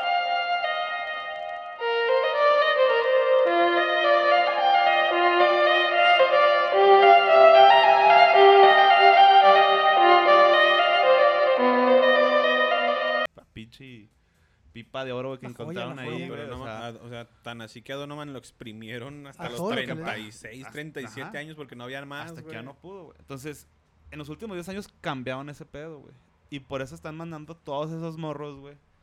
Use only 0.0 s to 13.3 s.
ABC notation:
X:1
M:3/4
L:1/16
Q:1/4=109
K:Eb
V:1 name="Violin"
f4 e4 z4 | B2 c e d2 e c B c3 | F2 e2 d2 f a g f e2 | F2 d2 e2 f2 c d3 |
G2 f2 _f2 g b a2 =f2 | G2 e g f2 g2 d e3 | F2 d2 e2 f2 c d2 c | _C2 =c e d2 e2 f d e2 |]